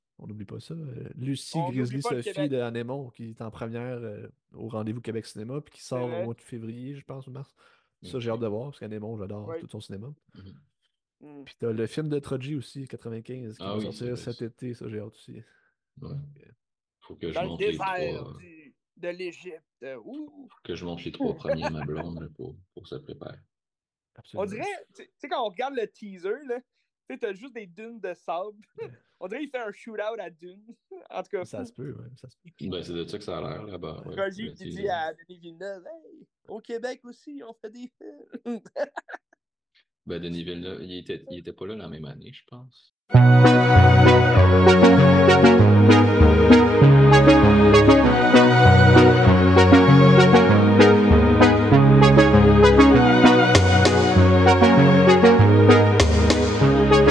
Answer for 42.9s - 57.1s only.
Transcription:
43.14 string section B2 F#3 D#4 B4 F#5, synth stab B2
43.44 synth stab B3 D#4 F#4 B4
43.75 synth stab F#2
44.05 synth stab B3 D#4 F#4 B4
44.36 synth stab F#2, string section F#2 F#3 C#4 A#4 C#5
44.66 synth stab F#4 A#4
44.82 synth stab A#3 C#4 F#4 A#4
44.98 synth stab C#3
45.28 synth stab F#4 A#4
45.43 synth stab A#3 C#4 F#4 A#4
45.59 synth stab G#2, string section G#2 G#3 B3 D#4 A#4
45.89 synth stab B3 D#4 G#4 A#4
46.20 synth stab D#2
46.50 synth stab B3 D#4 G#4 A#4
46.81 string section C#2 C#3 G#4, synth stab C#3
47.11 synth stab G#4 C#5
47.27 synth stab C#4 D#4 G#4 C#5
47.42 synth stab G#2
47.72 synth stab G#4 C#5
47.88 synth stab C#4 D#4 G#4 C#5
48.03 synth stab B2, string section B2 F#3 B4 F#5
48.33 synth stab B3 D#4 F#4 B4
48.65 synth stab F#2
48.95 synth stab B3 D#4 F#4 A#4
49.26 string section F#2 C#4 A#4 C#5, synth stab F#2
49.56 synth stab F#4 A#4
49.71 synth stab A#3 C#4 F#4 A#4
49.88 synth stab C#3
50.18 synth stab F#4 A#4
50.33 synth stab A#3 C#4 F#4 A#4
50.49 string section G#2 G#3 B3 D#4, synth stab G#2
50.79 synth stab B3 D#4 G#4 A#4
51.10 synth stab D#2
51.40 synth stab B3 D#4 G#4 B4
51.71 string section C#2 C#3 D#4 G#4, synth stab C#3
52.01 synth stab G#4 C#5
52.17 synth stab C#4 D#4 G#4 C#5
52.33 synth stab G#2
52.62 synth stab G#4 B4
52.78 synth stab C#4 D#4 G#4 C#5
52.93 string section B2 F#3 B4 F#5, synth stab B2
53.24 synth stab B3 D#4 F#4 B4
53.55 synth stab F#2, cross-stick, snare
53.85 synth stab B3 D#4 F#4 G#4, cross-stick, snare
54.16 synth stab F#2, string section F#2 C#4 A#4 C#5
54.46 synth stab F#4 A#4
54.61 synth stab A#3 C#4 F#4 A#4
54.77 synth stab C#3
55.07 synth stab F#4 G#4
55.23 synth stab A#3 C#4 F#4 A#4
55.38 string section G#2 G#3 B3 D#4, synth stab G#2
55.68 synth stab B3 D#4 G#4 A#4
56.00 synth stab D#2, cross-stick, snare
56.30 synth stab B3 D#4 G#4 B4, cross-stick, snare
56.61 string section C#2 C#3 G#4, synth stab C#3
56.91 synth stab G#4 C#5
57.06 synth stab C#4 D#4 G#4

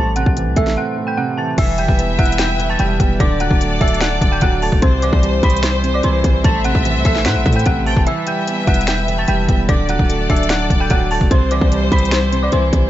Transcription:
Already playing: 808-style bass A1, grand piano A2, synth bell A5 A6
0.16 grand piano C3, synth bell F#5 F#6, closed hi-hat
0.26 808-style bass A1, kick
0.36 grand piano E3, closed hi-hat
0.47 808-style bass C2
0.56 808-style bass A1, grand piano A3, synth bell E5 E6, kick, closed hi-hat
0.67 snare
0.77 grand piano C4, synth bell F#5 F#6
0.97 grand piano A2
1.07 synth bell G5 G6
1.17 grand piano C3, synth bell F#5 F#6
1.38 grand piano E3, synth bell A5 A6
1.58 808-style bass E1, grand piano E3, string section G3 E4 B4, synth bell E5 E6, violin section E5, kick, closed hi-hat, crash
1.78 grand piano G3, synth bell G5 G6, closed hi-hat
1.88 808-style bass E1, kick
1.99 grand piano B3, closed hi-hat
2.19 808-style bass E1, grand piano E4, synth bell F#5 F#6, kick, closed hi-hat
2.26 closed hi-hat
2.32 closed hi-hat
2.38 grand piano E5, synth bell G5 G6, finger snap, snare, closed hi-hat
2.59 grand piano E3, closed hi-hat
2.70 synth bell A5 A6
2.79 808-style bass E1, grand piano G3, synth bell G5 G6, closed hi-hat
3.00 808-style bass E1, grand piano B3, kick, closed hi-hat
3.20 808-style bass D1, grand piano D3, string section F#3 D4 A4, synth bell D5 D6, violin section D5, kick, closed hi-hat
3.40 grand piano F#3, synth bell F#5 F#6, closed hi-hat
3.51 808-style bass D1, kick
3.60 grand piano A3, closed hi-hat
3.81 808-style bass D1, grand piano D4, synth bell E5 E6, kick, closed hi-hat
3.88 closed hi-hat
3.94 closed hi-hat
4.01 grand piano D5, synth bell F#5 F#6, finger snap, snare, closed hi-hat
4.21 808-style bass D1, grand piano D3, kick, closed hi-hat
4.32 synth bell G5 G6
4.41 808-style bass D1, grand piano F#3, synth bell F#5 F#6, kick, closed hi-hat
4.62 grand piano A3, synth bell A5 A6, open hi-hat
4.72 808-style bass D1, kick
4.82 808-style bass C2, grand piano C3, string section G3 E4 C5, violin section C5, synth bell C5 C6, kick, closed hi-hat
5.02 grand piano E3, synth bell D5 D6, closed hi-hat
5.13 808-style bass C2, kick
5.23 grand piano G3, closed hi-hat
5.43 808-style bass C2, grand piano C4, synth bell B5 B6, kick, closed hi-hat
5.50 closed hi-hat
5.57 closed hi-hat
5.63 grand piano C5, synth bell C5 C6, finger snap, snare, closed hi-hat
5.84 grand piano C3, closed hi-hat
5.94 synth bell D5 D6
6.03 808-style bass C2, grand piano E3, synth bell C5 C6, closed hi-hat
6.24 808-style bass C2, grand piano G3, kick, closed hi-hat
6.44 808-style bass A1, grand piano A2, string section A3, violin section E5, synth bell A5 A6, kick, closed hi-hat
6.64 grand piano C3, synth bell F#5 F#6, closed hi-hat
6.75 808-style bass A1, kick
6.85 grand piano E3, closed hi-hat
6.95 808-style bass C2
7.05 808-style bass A1, grand piano A3, synth bell E5 E6, kick, closed hi-hat
7.15 snare
7.25 808-style bass A2, grand piano C4, synth bell F#5 F#6, finger snap, snare, closed hi-hat
7.36 808-style bass A1
7.46 808-style bass A2, grand piano A2, kick, closed hi-hat
7.53 synth bell G5 G6, closed hi-hat
7.59 closed hi-hat
7.66 808-style bass A1, grand piano C3, synth bell F#5 F#6, kick, closed hi-hat
7.86 grand piano E3, violin section G5, synth bell A5 A6, open hi-hat
7.97 808-style bass E1, kick
8.07 grand piano E3, string section G3 B4, synth bell E5 E6, violin section E5, closed hi-hat
8.27 grand piano G3, synth bell G5 G6, closed hi-hat
8.47 grand piano B3, closed hi-hat
8.67 808-style bass E1, grand piano E4, synth bell F#5 F#6, kick, closed hi-hat
8.74 closed hi-hat
8.81 closed hi-hat
8.87 grand piano E5, synth bell G5 G6, finger snap, snare, closed hi-hat
9.08 grand piano E3, closed hi-hat
9.18 synth bell A5 A6
9.28 808-style bass E1, grand piano G3, synth bell G5 G6, closed hi-hat
9.49 808-style bass E1, grand piano B3, kick, closed hi-hat
9.69 808-style bass D1, grand piano D3, string section F#3 D4 A4, synth bell D5 D6, violin section D5, kick, closed hi-hat
9.89 grand piano F#3, synth bell F#5 F#6, closed hi-hat
9.99 808-style bass D1, kick
10.09 grand piano A3, closed hi-hat
10.29 808-style bass D1, grand piano D4, synth bell E5 E6, kick, closed hi-hat
10.36 closed hi-hat
10.43 closed hi-hat
10.49 grand piano D5, synth bell F#5 F#6, finger snap, snare, closed hi-hat
10.70 808-style bass D1, grand piano D3, kick, closed hi-hat
10.80 synth bell G5 G6
10.90 808-style bass D1, grand piano F#3, synth bell F#5 F#6, kick, closed hi-hat
11.11 grand piano A3, synth bell A5 A6, open hi-hat
11.21 808-style bass D1, kick
11.31 808-style bass C2, grand piano C3, string section G3 E4 C5, violin section C5, synth bell C5 C6, kick, closed hi-hat
11.51 grand piano E3, synth bell D5 D6, closed hi-hat
11.61 808-style bass C2, kick
11.72 grand piano G3, closed hi-hat
11.92 808-style bass C2, grand piano C4, synth bell B5 B6, kick, closed hi-hat
11.98 closed hi-hat
12.05 closed hi-hat
12.11 grand piano C5, synth bell C5 C6, finger snap, snare, closed hi-hat
12.32 grand piano C3, closed hi-hat
12.43 synth bell D5 D6
12.52 808-style bass C2, grand piano E3, synth bell C5 C6, closed hi-hat
12.73 808-style bass C2, grand piano G3, kick, closed hi-hat

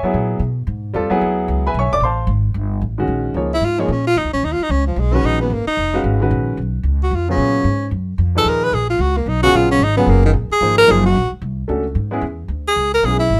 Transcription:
Already playing: grand piano C#5 E5 G#5 C#6
0.02 grand piano F#3 B3 E4 G#4, muted upright bass stroke
0.14 upright bass A#2
0.39 upright bass B2
0.67 upright bass G#2
0.94 upright bass E2, grand piano G3 C4 F4 A4
1.10 grand piano F#3 B3 E4 G#4, muted upright bass stroke
1.21 upright bass D2
1.48 upright bass C#2
1.67 grand piano B4 E5 G#5 B5
1.74 upright bass B1
1.79 upright bass G#1, grand piano C#5 E5 G#5 C#6
1.92 upright bass E1, grand piano D5 D6
2.00 upright bass A1, grand piano C5 C6
2.05 grand piano F5 A5
2.27 upright bass G#1
2.54 upright bass G1
2.81 upright bass A1
2.98 grand piano D#3 G#3 C#4 F#4
3.07 upright bass A#1
3.34 upright bass C#2, grand piano F3 A#3 D#4 G#4 C#5
3.54 tenor saxophone E4
3.61 upright bass G#2
3.65 tenor saxophone F4
3.78 grand piano F3 A#3 D#4 G#4 C#5, tenor saxophone G#3
3.88 upright bass A#2, tenor saxophone C#4
4.07 tenor saxophone F4
4.16 upright bass F2, tenor saxophone D#4
4.24 upright bass C#2
4.33 upright bass A#1, tenor saxophone C#4
4.43 upright bass D#2, tenor saxophone D#4
4.52 tenor saxophone F4
4.59 tenor saxophone D#4, muted upright bass stroke
4.69 upright bass C#2, tenor saxophone C#4
4.87 tenor saxophone F3
4.96 upright bass B1, tenor saxophone G#3
5.13 grand piano D#3 G#3 C#4 F#4 B4, tenor saxophone C#4
5.23 upright bass A#1, tenor saxophone D#4
5.41 tenor saxophone B3
5.50 upright bass G#1, tenor saxophone A#3
5.66 tenor saxophone D#4, muted upright bass stroke
5.77 upright bass F1
5.93 grand piano G#3 C#4 F#4 B4 F5
6.04 upright bass G#1
6.20 grand piano D#3 G#3 C#4 F#4 B4
6.31 upright bass A#1
6.57 upright bass B1
6.83 upright bass C#2
7.03 tenor saxophone F#4
7.11 upright bass F2
7.15 tenor saxophone F4
7.28 grand piano C#3 F#3 B3 F4 G#4, tenor saxophone C#4
7.38 upright bass A#2
7.64 upright bass G#2
7.91 upright bass F#2
8.18 upright bass F2
8.35 grand piano A#2 F3 D#4 G#4 B4, tenor saxophone A4
8.45 upright bass D#2
8.49 tenor saxophone A#4
8.64 tenor saxophone B4
8.72 upright bass A#1, tenor saxophone G#4
8.90 tenor saxophone F4
8.99 upright bass C#2, tenor saxophone F#4
9.17 tenor saxophone A#3
9.26 upright bass B1, tenor saxophone D#4
9.42 grand piano C#3 F#3 B3 F4 G#4, tenor saxophone F#4
9.53 upright bass A#1, tenor saxophone F4
9.71 tenor saxophone C#4
9.79 upright bass G#1
9.84 tenor saxophone D#4
9.96 grand piano C#3 F#3 B3 F4 G#4, tenor saxophone B3
10.07 upright bass F#1, tenor saxophone A#3
10.26 tenor saxophone D#3
10.33 upright bass A#1
10.50 tenor saxophone G#4, muted upright bass stroke
10.61 upright bass G#1, grand piano F3 A#3 D#4 G#4 C5
10.78 tenor saxophone A#4
10.88 upright bass F#1, grand piano F3 A#3 D#4 G#4 C5, tenor saxophone G#4
11.06 tenor saxophone F#4
11.16 upright bass A#1
11.32 muted upright bass stroke
11.42 upright bass C2
11.68 upright bass C#2, grand piano A3 C#4 D4 F#4 A4
11.95 upright bass G#2
12.11 grand piano G#3 B3 C#4 E4 G#4
12.21 upright bass E2
12.48 upright bass D2
12.68 tenor saxophone G#4
12.76 upright bass C#2
12.94 tenor saxophone A#4
13.03 upright bass B1, grand piano G#3 B3 C#4 E4 G#4, tenor saxophone G#4
13.19 tenor saxophone E4
13.30 upright bass G#1

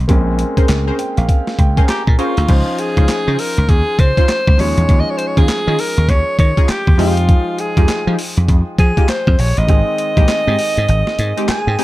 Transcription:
0.08 slap bass A#1, grand piano G#3 A#3 C4 C#4, kick, closed hi-hat
0.39 closed hi-hat
0.57 analog polysynth C#4 G#4 A#4 C5, kick, closed hi-hat
0.69 slap bass C#2, snare, clap, closed hi-hat
0.87 analog polysynth C#4 G#4 A#4 C5
0.99 grand piano G5, closed hi-hat
1.17 slap bass A#1, grand piano F5, closed hi-hat
1.29 grand piano F5, kick, closed hi-hat
1.47 snare
1.59 slap bass C#2, grand piano G5, kick, closed hi-hat
1.77 analog polysynth C#4 G#4 A#4 C5, grand piano G#5, kick, closed hi-hat
1.88 alto saxophone G4, grand piano A#5, snare, clap, closed hi-hat
2.07 slap bass A#2, kick
2.19 analog polysynth C#4 G#4 A#4 C5, alto saxophone F4, grand piano C#6, closed hi-hat
2.37 slap bass D2, closed hi-hat
2.48 slap bass C#2, grand piano F3 C#4 D#4 C5, kick, closed hi-hat, crash
2.78 alto saxophone G#4, closed hi-hat
2.97 slap bass C#2, analog polysynth C#4 D#4 F4 C5, kick, closed hi-hat
3.08 snare, clap, closed hi-hat
3.27 slap bass C#3, analog polysynth C#4 D#4 F4 C5
3.39 alto saxophone A#4, open hi-hat
3.57 slap bass C#2, closed hi-hat
3.69 slap bass D#2, alto saxophone G#4, kick, closed hi-hat
3.99 slap bass C#3, alto saxophone C5, kick, closed hi-hat
4.17 analog polysynth C#4 D#4 F4 C5, kick, closed hi-hat
4.29 snare, clap, closed hi-hat
4.47 slap bass C#2, kick
4.58 slap bass D#2, grand piano F3 G#3 C#4 D#4, alto saxophone C#5, open hi-hat
4.77 slap bass E2, closed hi-hat
4.89 slap bass D#2, kick, closed hi-hat
5.00 alto saxophone D#5
5.10 alto saxophone C#5
5.17 alto saxophone C5, closed hi-hat
5.27 alto saxophone C#5
5.37 slap bass D#2, analog polysynth C#4 D#4 F4 G#4, alto saxophone G#4, kick, closed hi-hat
5.49 muted slap bass stroke, snare, clap, closed hi-hat
5.67 slap bass D#3, analog polysynth C#4 D#4 F4 G#4
5.79 alto saxophone A#4, open hi-hat
5.97 slap bass D#2, closed hi-hat
6.09 slap bass D#2, alto saxophone C#5, kick, closed hi-hat
6.39 slap bass D#3, alto saxophone C#5, kick, closed hi-hat
6.57 analog polysynth C#4 D#4 F4 G#4, kick, closed hi-hat
6.69 alto saxophone G4, muted slap bass stroke, snare, clap, closed hi-hat
6.87 slap bass D#2, kick
6.98 slap bass F2, grand piano F3 G#3 D#4 G5, analog polysynth G#3 D#4 F4 G4, alto saxophone F4, open hi-hat
7.17 closed hi-hat
7.29 kick, closed hi-hat
7.59 alto saxophone G#4, closed hi-hat
7.77 slap bass F2, analog polysynth G#3 D#4 F4 G4, kick, closed hi-hat
7.89 muted slap bass stroke, snare, clap, closed hi-hat
8.07 slap bass F3, analog polysynth G#3 D#4 F4 G4
8.19 open hi-hat
8.37 slap bass F2, closed hi-hat
8.48 slap bass F2, kick, closed hi-hat
8.79 slap bass F3, alto saxophone G#4, kick, closed hi-hat
8.97 analog polysynth G#3 D#4 F4 G4, kick, closed hi-hat
9.08 alto saxophone C5, snare, clap, closed hi-hat
9.27 slap bass F2, kick
9.39 slap bass A#1, alto saxophone C#5, open hi-hat
9.57 slap bass A1, alto saxophone D#5, closed hi-hat
9.67 slap bass G#1, grand piano D#3 G#3 C4 G#4, kick, closed hi-hat
9.98 closed hi-hat
10.17 slap bass A#1, analog polysynth G#3 C4 D#4 G4, kick, closed hi-hat
10.28 snare, clap, closed hi-hat
10.47 slap bass G#2, analog polysynth G#3 C4 D#4 G4
10.59 open hi-hat
10.77 slap bass G#2, closed hi-hat
10.89 slap bass G#1, closed hi-hat
11.07 snare
11.19 slap bass G#2, closed hi-hat
11.37 analog polysynth G#3 C4 D#4 G4, closed hi-hat
11.48 alto saxophone G#4, grand piano G#5, muted slap bass stroke, snare, clap, closed hi-hat
11.67 slap bass G#2, grand piano G5
11.79 analog polysynth G#3 C4 D#4 G4, open hi-hat

